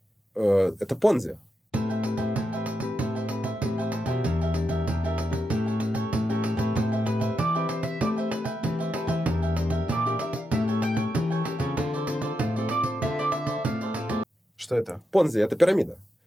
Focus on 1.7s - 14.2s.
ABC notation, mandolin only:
X:1
M:4/4
L:1/16
Q:1/4=96
K:Am
V:1 name="Mandolin"
z16 | z16 | z2 B2 d2 c e d c B4 z2 | z2 c2 d2 e f e2 g4 z2 |
z2 c4 d c e d e2 f3 z |]